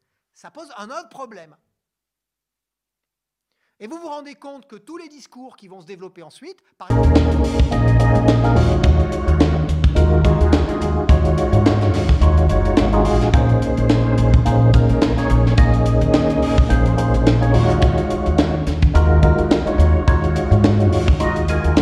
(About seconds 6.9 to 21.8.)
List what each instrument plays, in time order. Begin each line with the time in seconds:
Already playing: tonewheel organ A#3 C#4 D#4 G#4 A#4
7.03 upright bass D#2, closed hi-hat
7.15 snare, closed hi-hat
7.32 closed hi-hat
7.44 upright bass A#1, open hi-hat
7.60 kick
7.71 upright bass A#1, tonewheel organ A#3 C#4 D#4 G#4 D#5, closed hi-hat
7.88 closed hi-hat
7.99 tonewheel organ A#3 C#4 D#4 G#4 D#5, closed hi-hat
8.15 upright bass A#1, closed hi-hat
8.28 snare, closed hi-hat
8.44 tonewheel organ A#3 C#4 D#4 G#4 A#4, snare, closed hi-hat
8.55 upright bass D#2, tonewheel organ G#3 D#4 F4 F#4 C#5, open hi-hat
8.72 closed hi-hat
8.84 upright bass D#2, kick, closed hi-hat
9.00 closed hi-hat
9.12 muted upright bass stroke, closed hi-hat
9.27 upright bass D#2, closed hi-hat
9.40 snare, closed hi-hat
9.68 upright bass D#2, closed hi-hat
9.84 kick, closed hi-hat
9.95 upright bass D#2, tonewheel organ G#3 D#4 F4 F#4 A#4, closed hi-hat
10.24 tonewheel organ G#3 D#4 F4 F#4 G#4, kick, closed hi-hat
10.40 upright bass D#2, closed hi-hat
10.53 snare, closed hi-hat
10.68 tonewheel organ G#3 D#4 F4 F#4 G#4, muted upright bass stroke, closed hi-hat
10.81 upright bass D#2, closed hi-hat
11.09 upright bass D#2, tonewheel organ G#3 D#4 F4 F#4 C#5, kick, closed hi-hat
11.25 closed hi-hat
11.38 closed hi-hat
11.52 upright bass G#2, closed hi-hat
11.66 snare, closed hi-hat
11.81 snare, closed hi-hat
11.93 upright bass D#2, snare, open hi-hat
12.09 kick, snare
12.21 upright bass D#2, tonewheel organ G#3 D#4 F4 F#4 C#5, closed hi-hat
12.37 closed hi-hat
12.49 upright bass F#1, tonewheel organ G#3 D#4 F4 F#4 C#5, closed hi-hat
12.65 closed hi-hat
12.77 upright bass G#1, snare, closed hi-hat
12.93 tonewheel organ G#3 D#4 F4 F#4 G#4, closed hi-hat
13.05 upright bass A#1, open hi-hat
13.21 snare, closed hi-hat
13.34 upright bass A#1, tonewheel organ A#3 C#4 D#4 G#4 C5, kick, closed hi-hat
13.49 closed hi-hat
13.62 muted upright bass stroke, closed hi-hat
13.77 upright bass A#1, closed hi-hat
13.89 snare, closed hi-hat
14.18 upright bass A#1, closed hi-hat
14.34 kick, closed hi-hat
14.45 upright bass A#1, tonewheel organ A#3 C#4 D#4 G#4 C5, closed hi-hat
14.74 tonewheel organ A#3 C#4 D#4 G#4 A#4, kick, closed hi-hat
14.89 upright bass A#1, closed hi-hat
15.02 snare, closed hi-hat
15.17 tonewheel organ A#3 C#4 D#4 G#4 C#5, muted upright bass stroke, snare, closed hi-hat
15.30 upright bass A#1, closed hi-hat
15.46 snare
15.57 upright bass A#1, tonewheel organ A#3 C#4 D#4 G#4 D#5, kick, closed hi-hat
15.74 closed hi-hat
15.86 closed hi-hat
16.01 upright bass D#2, closed hi-hat
16.14 snare, closed hi-hat
16.30 closed hi-hat
16.42 upright bass A#1, open hi-hat
16.58 kick
16.69 upright bass A#1, tonewheel organ A#3 C#4 D#4 G#4 C5, closed hi-hat
16.86 closed hi-hat
16.97 tonewheel organ A#3 C#4 D#4 G#4 C5, closed hi-hat
17.14 upright bass A#1, closed hi-hat
17.27 snare, closed hi-hat
17.41 tonewheel organ A#3 C#4 D#4 G#4 C#5, closed hi-hat
17.53 upright bass D#2, tonewheel organ G#3 D#4 F4 F#4 C#5, open hi-hat
17.70 closed hi-hat
17.82 upright bass D#2, kick, closed hi-hat
17.98 closed hi-hat
18.10 muted upright bass stroke, closed hi-hat
18.26 upright bass D#2, closed hi-hat
18.38 snare, closed hi-hat
18.67 upright bass D#2, snare, closed hi-hat
18.82 kick, closed hi-hat
18.94 upright bass D#2, tonewheel organ G#3 D#4 F4 F#4 A#4, closed hi-hat
19.22 tonewheel organ G#3 D#4 F4 F#4 A#4, kick, closed hi-hat
19.38 upright bass D#2, closed hi-hat
19.51 snare, closed hi-hat
19.66 tonewheel organ G#3 D#4 F4 F#4 C#5, muted upright bass stroke, closed hi-hat
19.78 upright bass D#2, closed hi-hat
20.07 upright bass D#2, tonewheel organ G#3 D#4 F4 F#4 C#5, kick, closed hi-hat
20.24 closed hi-hat
20.36 closed hi-hat
20.51 upright bass G#2, closed hi-hat
20.64 snare, closed hi-hat
20.80 closed hi-hat
20.92 upright bass D#2, open hi-hat
21.08 kick
21.20 upright bass D#2, tonewheel organ G#3 D#4 F4 F#4 D#5, closed hi-hat
21.36 closed hi-hat
21.48 tonewheel organ G#3 D#4 F4 F#4 A#4 G#5, closed hi-hat
21.64 upright bass D#2, closed hi-hat
21.77 upright bass G#1, tonewheel organ F5, snare, closed hi-hat